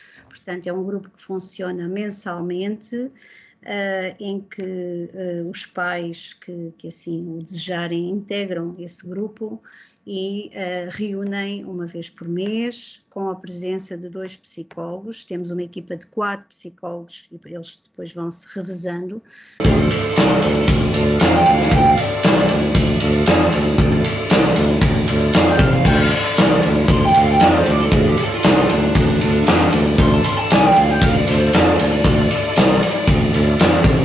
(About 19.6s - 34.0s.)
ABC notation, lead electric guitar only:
X:1
M:4/4
L:1/16
Q:1/4=116
K:Dm
V:1 name="Lead electric guitar"
A8 z4 f g f f | g f d4 z8 z2 | z12 f g f f | g f d4 z2 c' g f g d c d A |
^G =G A F D F D8 z2 | c' a c' a ^g =g f g f d c2 d4- | d8 z8 |]